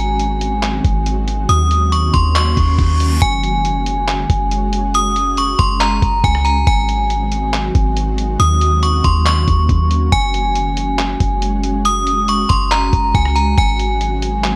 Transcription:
Already playing: G#1 D#3 F#3 G#3 C4 F#4 G#5
0.20 closed hi-hat
0.41 closed hi-hat
0.63 clap, closed hi-hat
0.84 G#1, kick, closed hi-hat
1.06 closed hi-hat
1.28 closed hi-hat
1.49 D#2 D#3 A#3 C#4 D#6, closed hi-hat
1.71 closed hi-hat
1.92 C#6, closed hi-hat
2.14 D#2 C6, kick, closed hi-hat
2.35 C#6, clap, closed hi-hat, reverse cymbal
2.57 D#2, kick, closed hi-hat
2.79 D#2, kick, closed hi-hat
3.00 closed hi-hat
3.22 F#1 G#3 C#4 F#4 G#5, kick, closed hi-hat
3.43 closed hi-hat
3.65 closed hi-hat
3.86 closed hi-hat
4.08 clap, closed hi-hat
4.30 F#1, kick, closed hi-hat
4.51 closed hi-hat
4.73 closed hi-hat
4.94 D#6, closed hi-hat
5.16 closed hi-hat
5.37 C#6, closed hi-hat
5.59 F#1 C6, kick, closed hi-hat
5.81 A#5, clap, closed hi-hat
6.02 F#1, kick, closed hi-hat
6.24 C#2 G#5, kick, closed hi-hat
6.35 cross-stick
6.45 A#5, closed hi-hat
6.67 G#1 D#3 F#3 C4 F#4 G#5, kick, closed hi-hat
6.89 closed hi-hat
7.10 closed hi-hat
7.32 closed hi-hat
7.54 clap, closed hi-hat
7.75 G#1, kick, closed hi-hat
7.97 closed hi-hat
8.18 closed hi-hat
8.39 D#2 F#3 A#3 C#4 D#6, closed hi-hat
8.61 closed hi-hat
8.83 C#6, closed hi-hat
9.04 D#2 C6, kick, closed hi-hat
9.26 C#6, clap, closed hi-hat
9.48 D#2, kick, closed hi-hat
9.69 D#2, kick, closed hi-hat
9.91 closed hi-hat
10.12 F#1 G#3 F#4 G#5, kick, closed hi-hat
10.34 closed hi-hat
10.55 closed hi-hat
10.77 closed hi-hat
10.99 clap, closed hi-hat
11.20 F#1, kick, closed hi-hat
11.42 closed hi-hat
11.63 closed hi-hat
11.85 D#6, closed hi-hat
12.07 closed hi-hat
12.28 C#6, closed hi-hat
12.49 F#1 C6, kick, closed hi-hat
12.71 A#5, clap, closed hi-hat
12.93 F#1, kick, closed hi-hat
13.15 C#2 G#5, kick, closed hi-hat
13.25 cross-stick
13.36 A#5, closed hi-hat
13.58 G#1 D#3 F#3 G#3 C4 G#5, kick, closed hi-hat
13.79 closed hi-hat
14.01 closed hi-hat
14.22 closed hi-hat
14.44 clap, closed hi-hat

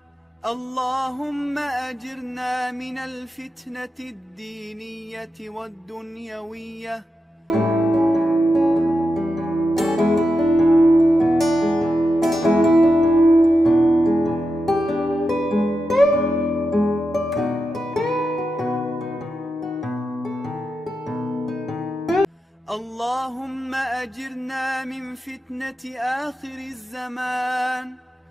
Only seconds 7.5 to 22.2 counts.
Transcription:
Already playing: E4
7.53 A2 E3 G3 C#4
7.94 C#4
8.14 E3
8.55 C#4
8.76 E2 C#4
9.16 G3
9.37 E3
9.77 G3 C#4 A4
9.98 E2 G#3 E4
10.17 E4
10.39 D4
10.59 E3
11.00 E4
11.20 B2 B3
11.40 D4
11.61 G#3
11.81 E3
12.22 B3 E4 G4
12.32 D4
12.42 E2 G#3 E4
12.64 E4
12.83 D4
13.03 E3
13.44 E4
13.65 B2 D4
14.06 G#3
14.25 E3
14.68 G4
14.88 E2 D4
15.29 B4
15.51 G#3
15.90 D5
16.12 E2 D4
16.72 G#3
17.14 D5
17.36 B2 D#3 D#4 F#4
17.75 B4
17.96 D#3 B4
18.38 F#4
18.58 B2 F#4
19.01 D#4
19.21 D#3
19.62 F#4
19.83 B2
20.25 A4
20.44 D#3
20.86 A4
21.06 B2
21.48 D#4
21.68 D#3
22.09 G4

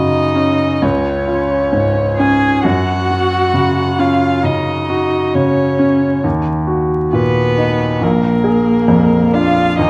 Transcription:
Already playing: F#2 C#3 D#4 F#4 D#5
0.35 C#4
0.82 C#2 C#4 C#5
1.27 F4
1.73 G#2
2.17 C#4 G#4 G#5
2.63 F#2 F#4 F#5
3.11 F#4
3.54 C#3
3.98 C#4 F4 F5
4.43 C#3 D#4 D#5
4.90 F#4
5.34 C#3 C#4 C#5
5.79 C#4
6.24 D#2
6.67 F#4
7.13 A#2 B3 B4
7.57 D#4
8.01 A#1 A#3 A#4
8.44 G#4
8.88 F2
9.33 D4 F4 F5
9.78 D#2 D#4 D#5

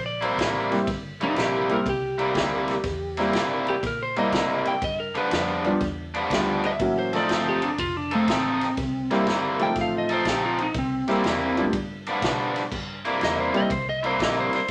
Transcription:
Already playing: A#1
0.06 D5
0.21 C3 G3 A#3 E4 C5, ride
0.38 A1 C3 G3 A#3 E4, kick, snare, ride
0.70 G3 A#3 C4 E4 G4, snare, ride
0.87 G1, kick, snare, ride
1.21 C3 G3 A#3 D#4 E4, ride
1.36 A#1 C3 G3 A#3 E4 G4, snare, ride
1.69 G3 A#3 C4 E4 G4, ride
1.73 A#4
1.86 C2 G4, kick, ride
2.18 C3 G3 A#3 E4, ride
2.35 D2 C3 G3 A#3 E4, kick, snare, ride
2.68 snare, ride
2.84 E2, kick, snare, ride
3.17 C3 G3 A#3 C4 E4 G4, snare, ride
3.33 G2 C3 G3 A#3 E4, snare, ride
3.67 G4, ride
3.83 A#2 A#4, kick, snare, ride
4.03 C5
4.16 C3 G3 A#3 C4 E4 G4 D#5, ride
4.32 G#2 C3 G3 A#3 E4, kick, snare, ride
4.65 G5, ride
4.82 G2 D#5, kick, ride
5.00 A#4
5.15 G2 F3 B3 D4 B4, muted fingered electric bass stroke, ride
5.31 F2 G2 F3 B3 D4, snare, ride
5.64 G3 B3 D4 F4 G4, ride
5.81 E2, kick, snare, ride
6.14 G2 F3 B3 D4, ride
6.30 D2 G2 F3 G3 B3 D4 F4 G4, kick, snare, ride
6.64 E5, ride
6.80 A1 F#3 A#3 C#4 E4 F#4, kick, ride
6.99 C5
7.13 F3 A3 C4 D#4 F4 A4 D5, snare, ride
7.29 G1 F3 C4 D#4 A4 C5, snare, ride
7.49 G4
7.62 D4, ride
7.78 F1 F4, kick, ride
7.97 D4
8.11 F3 A3 C4 D#4 A4, ride
8.27 A1 F3 C4 D#4 A4, kick, snare, ride
8.61 snare, ride
8.77 C2, kick, snare, ride
9.11 C3 G3 A#3 C4 E4 G4, snare, ride
9.27 G1 C3 G3 A#3 E4, snare, ride
9.59 F3 A3 C4 D#4 F4 G5, ride
9.76 A1, kick, snare, ride
9.81 F5
9.98 D#5
10.09 F3 C4 D#4 A4, ride
10.14 C5
10.25 A#1 F3 C4 D#4 A4, kick, snare, ride
10.29 G4
10.46 F4
10.58 D#4, ride
10.74 C2, kick, ride
10.78 C4
11.08 C3 G3 A#3 C4 E4 G4, muted fingered electric bass stroke, snare, ride
11.24 E2 C3 G3 A#3 E4, snare, ride
11.57 G3 B3 D4 F4 G4, ride
11.73 G2, kick, ride
12.06 G2 F3 B3 D4, ride
12.22 G2 B2 F3 B3 D4, kick, snare, ride
12.56 snare, ride
12.71 G2, kick, crash
13.05 C3 G3 A#3 E4, ride
13.21 E2 C3 G3 A#3 E4 D#5, snare, ride
13.40 C5
13.53 G3 A#3 C4 E4 G4 D#5, muted fingered electric bass stroke, ride
13.70 C2 C5, kick, ride
13.89 D#5
14.03 C3 G3 A#3 E4 C5, ride
14.19 A#1 C3 G3 A#3 E4 D#5, kick, snare, ride
14.40 C5
14.53 C5, muted fingered electric bass stroke, snare, ride

